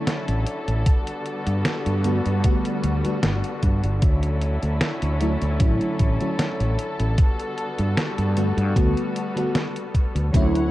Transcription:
Already playing: D3 F#3 C#4 E4 A4
0.07 snare, closed hi-hat
0.28 A1, closed hi-hat
0.47 closed hi-hat
0.68 A1, closed hi-hat
0.86 G3 B3 F#4, kick, closed hi-hat
1.07 closed hi-hat
1.26 closed hi-hat
1.47 G2, closed hi-hat
1.65 snare, closed hi-hat
1.86 G2, closed hi-hat
2.04 D3 G3 A3 B3 F#4, closed hi-hat
2.25 G2, closed hi-hat
2.44 D3 G3 A3 B3 F#4, kick, closed hi-hat
2.65 closed hi-hat
2.83 D2, closed hi-hat
3.04 D3 G3 A3 B3 F#4, closed hi-hat
3.23 G1, snare, closed hi-hat
3.44 closed hi-hat
3.63 G2, kick, closed hi-hat
3.84 G1, closed hi-hat
4.02 D2 F#3 C#4 E4 A4, kick, closed hi-hat
4.23 closed hi-hat
4.41 closed hi-hat
4.62 D2, closed hi-hat
4.81 snare, closed hi-hat
5.02 D2, closed hi-hat
5.20 D3 F#3 A3 C#4 E4, closed hi-hat
5.42 D2, closed hi-hat
5.59 A1 D3 F#3 A3 C#4 E4, kick, closed hi-hat
5.81 closed hi-hat
5.99 A1, kick, closed hi-hat
6.19 D3 F#3 A3 C#4 E4, closed hi-hat
6.39 snare, closed hi-hat
6.60 A1, closed hi-hat
6.79 closed hi-hat
7.00 A1, closed hi-hat
7.18 G3 B3 F#4, kick, closed hi-hat
7.40 closed hi-hat
7.58 closed hi-hat
7.79 G2, closed hi-hat
7.97 snare, closed hi-hat
8.18 G2, closed hi-hat
8.36 D3 G3 A3 B3 F#4, closed hi-hat
8.57 G2, closed hi-hat
8.76 D2 D3 G3 A3 B3 F#4, kick, closed hi-hat
8.97 closed hi-hat
9.16 closed hi-hat
9.36 D3 G3 A3 B3 F#4, closed hi-hat
9.55 snare, closed hi-hat
9.76 closed hi-hat
9.95 kick, closed hi-hat
10.15 D2, closed hi-hat
10.33 D2 D3 F#3 A3 C#4 E4 C#5 F#5, kick, closed hi-hat, cabasa
10.55 closed hi-hat

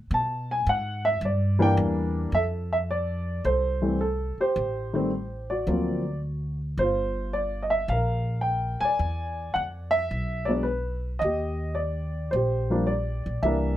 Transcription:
0.11 B2 A5
0.51 G#5
0.67 G#2 F#5
1.05 E5
1.21 G2
1.25 D5
1.59 E3 G3 A#3 D4 G5
1.77 E2
2.32 F2 A4 E5
2.73 E5
2.91 D5
3.44 C2 A4 C5
3.82 E3 G3 A3 C4
4.01 A4
4.38 G4 C5, muted upright bass stroke
4.56 A1
4.93 D#3 G3 A3 C4
5.50 F#4 D5
5.67 D2 F3 F#3 A#3 C4
6.78 G1 F4 C5
7.33 D5
7.63 D#5
7.70 E5
7.88 A#1 A#4 F5
8.41 G5
8.81 G#5, muted upright bass stroke
8.85 D5
8.99 E2
9.54 F2 F#5
9.91 E5
10.11 B1
10.45 F#3 G#3 B3 D5
10.49 D4
10.63 B4
11.19 D#2 D#5
11.24 G4
11.75 D5
12.31 A#1 C5
12.36 G4
12.70 F3 G3 A#3 D4
12.87 D5
13.26 A#1
13.43 C2 E3 G3 A#3 D4 A#4 E5

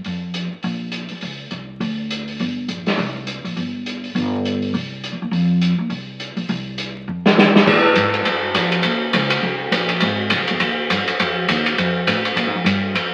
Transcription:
0.04 F2, open hi-hat
0.34 closed hi-hat
0.52 muted upright bass stroke
0.63 A#1, open hi-hat
0.92 closed hi-hat
1.09 muted upright bass stroke, open hi-hat
1.21 C#2, open hi-hat
1.51 C2, closed hi-hat
1.80 D2, open hi-hat
2.10 closed hi-hat
2.28 open hi-hat
2.40 G1, open hi-hat
2.68 A#1, closed hi-hat
2.86 snare, open hi-hat
2.98 C2, open hi-hat
3.27 closed hi-hat
3.44 A#1, open hi-hat
3.56 G1, open hi-hat
3.86 closed hi-hat
4.04 open hi-hat
4.15 G1, open hi-hat
4.45 closed hi-hat
4.62 open hi-hat
4.74 C2, open hi-hat
5.04 closed hi-hat
5.12 E2
5.22 D#2
5.31 F2, open hi-hat
5.62 closed hi-hat
5.78 D#2
5.90 C2, open hi-hat
6.20 closed hi-hat
6.37 A#1, open hi-hat
6.49 C2, open hi-hat
6.78 closed hi-hat
7.08 F2
7.26 snare
7.38 snare
7.54 muted upright bass stroke, snare
7.67 A#2, kick, crash
7.96 G#2, hi-hat pedal, ride
8.14 ride
8.25 G2, ride
8.54 F2, hi-hat pedal, ride
8.72 ride
8.83 D#2, ride
9.13 C#2, hi-hat pedal, ride
9.30 ride
9.43 C2
9.71 A#1, hi-hat pedal, ride
9.89 ride
10.00 G#1, ride
10.30 C2, hi-hat pedal, ride
10.40 G#1
10.48 G1, ride
10.60 D#2, ride
10.90 G2, hi-hat pedal, ride
11.08 muted upright bass stroke, ride
11.20 F2, ride
11.48 D#2, hi-hat pedal, ride
11.66 ride
11.78 F2, ride
12.07 A2, hi-hat pedal, ride
12.25 ride
12.36 A#2, ride
12.47 G#2
12.55 F2
12.64 G2, hi-hat pedal, ride
12.94 F2, ride

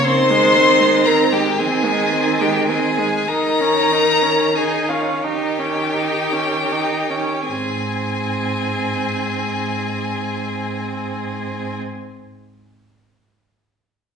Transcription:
0.05 D#3 C4 C5 C6
0.30 G#3
0.56 C4
0.81 G#3
1.06 C4 A#4 A#5
1.32 G#3 G4 G5
1.58 D#3 C4 G#4 G#5
1.85 G#3
2.13 C4
2.41 G#3 G4 G5
2.68 C4 G#4 G#5
2.98 G#3
3.28 D#3 D#4 A#4 A#5
3.61 C#4
3.91 D#4
4.22 C#4
4.56 D#4 G#4 G#5
4.88 C#4 F4 F5
5.22 D#3 D#4 G4 G5
5.59 C#4
5.95 D#4
6.32 C#4
6.71 D#4
7.10 C#4
7.47 G#2 C4 G#4 G#5

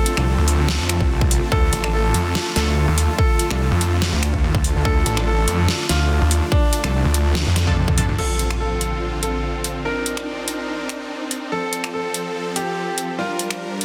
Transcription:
Already playing: D3 A3 C4 F4 A4 A5
0.06 closed hi-hat
0.17 C2 F3 D4 A4, finger snap
0.38 D2
0.48 open hi-hat
0.59 D2
0.69 snare
0.80 F2
0.89 finger snap, closed hi-hat
1.00 C2, kick
1.21 kick
1.31 open hi-hat
1.52 D2 F4 A4, kick
1.73 A1, closed hi-hat
1.84 F3 D4 A4, finger snap
1.94 A4
2.14 F2, closed hi-hat
2.35 snare
2.56 D2 A4, snare, closed hi-hat
2.88 D#2
2.98 open hi-hat
3.18 A4, kick
3.39 closed hi-hat
3.50 C2 F3 D4 A4, finger snap
3.71 F2
3.81 closed hi-hat
4.02 snare
4.13 D2
4.23 finger snap, closed hi-hat
4.34 kick
4.44 D#2
4.55 D2, kick
4.64 open hi-hat
4.75 D2
4.85 D2 D4 A4, kick
5.06 A1, closed hi-hat
5.17 F3 D4 A4, finger snap
5.27 A4
5.48 F2, closed hi-hat
5.68 snare
5.89 D2 F4, snare, closed hi-hat
6.21 D#2
6.31 open hi-hat
6.52 D4, kick
6.73 closed hi-hat
6.84 C2 F3 D4 A4, finger snap, closed hi-hat
7.05 D2
7.14 closed hi-hat
7.35 snare, high tom
7.46 F2, high tom
7.56 finger snap, snare, closed hi-hat
7.67 F3 D4 A4, kick, mid tom
7.77 mid tom
7.88 kick, mid tom
7.98 F3 D4 A4, mid tom, open hi-hat
8.09 D2, mid tom
8.18 D3 C4 F4 A4, crash, impact
8.29 D5
8.39 closed hi-hat
8.51 finger snap, closed hi-hat
8.60 A4
8.81 closed hi-hat
8.94 C6
9.23 A4, closed hi-hat
9.64 closed hi-hat
9.85 D4 D#4 A#4
10.06 closed hi-hat
10.17 finger snap, closed hi-hat
10.48 closed hi-hat
10.89 finger snap, closed hi-hat
11.31 closed hi-hat
11.52 F3 F4 A4
11.73 closed hi-hat
11.84 finger snap, closed hi-hat
11.94 A4 A5
12.07 C5
12.14 closed hi-hat
12.56 G4, closed hi-hat
12.98 closed hi-hat
13.19 G3 D4 F4 G4 A#4
13.39 closed hi-hat
13.50 finger snap, closed hi-hat
13.81 closed hi-hat

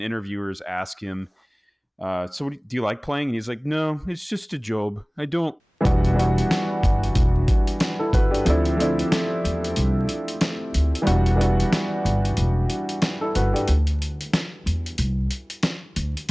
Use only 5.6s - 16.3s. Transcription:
5.80 E3 G3 B3 D4
5.85 E1 F#4, kick, closed hi-hat
6.05 closed hi-hat
6.14 E3 G3 B3 D4
6.19 F#4, closed hi-hat
6.38 closed hi-hat
6.51 snare, closed hi-hat
6.83 G1, kick, closed hi-hat
7.04 closed hi-hat
7.15 E1, kick, closed hi-hat
7.48 kick, closed hi-hat
7.67 closed hi-hat
7.80 snare, closed hi-hat
7.99 E4 A4
8.13 G1 F#4 B4, kick, closed hi-hat
8.31 D4 G4, closed hi-hat
8.45 D2 F3 A3 C4 D4, closed hi-hat
8.50 E4
8.65 closed hi-hat
8.77 F3 A3 C4 D4, closed hi-hat
8.82 E4
8.99 closed hi-hat
9.12 snare, closed hi-hat
9.44 E2, closed hi-hat
9.64 closed hi-hat
9.76 C2, closed hi-hat
10.09 closed hi-hat
10.28 closed hi-hat
10.41 snare, closed hi-hat
10.74 D2, closed hi-hat
10.95 closed hi-hat
11.02 E3 G3 B3 D4
11.07 E1 F#4, closed hi-hat
11.26 closed hi-hat
11.36 E3 G3 B3 D4
11.41 F#4, closed hi-hat
11.60 closed hi-hat
11.72 snare, closed hi-hat
12.05 G1, closed hi-hat
12.25 closed hi-hat
12.37 E1, closed hi-hat
12.70 closed hi-hat
12.89 closed hi-hat
13.02 snare, closed hi-hat
13.21 E4 A4
13.35 G1 F#4 B4, closed hi-hat
13.53 D4 G4, closed hi-hat
13.68 D2, closed hi-hat
13.87 closed hi-hat
14.02 closed hi-hat
14.21 closed hi-hat
14.33 snare, closed hi-hat
14.66 E2, closed hi-hat
14.86 closed hi-hat
14.98 C2, closed hi-hat
15.31 closed hi-hat
15.50 closed hi-hat
15.63 snare, closed hi-hat
15.96 D2, closed hi-hat
16.17 closed hi-hat

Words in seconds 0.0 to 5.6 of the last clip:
interviewers ask him, uh, "So, what do you- do you like playing?" And he's like, "No, it's just a job. I don't